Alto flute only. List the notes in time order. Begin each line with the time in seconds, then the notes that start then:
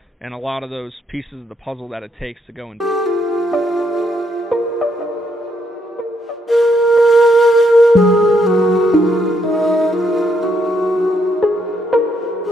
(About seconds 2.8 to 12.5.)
Already playing: G4
3.06 F4
6.48 A#4
7.97 G#4
8.47 F#4
8.94 F4
9.43 D#4
9.93 F4
10.43 F#4
12.45 G#4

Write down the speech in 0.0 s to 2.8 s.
and a lot of those pieces of the puzzle that it takes to go and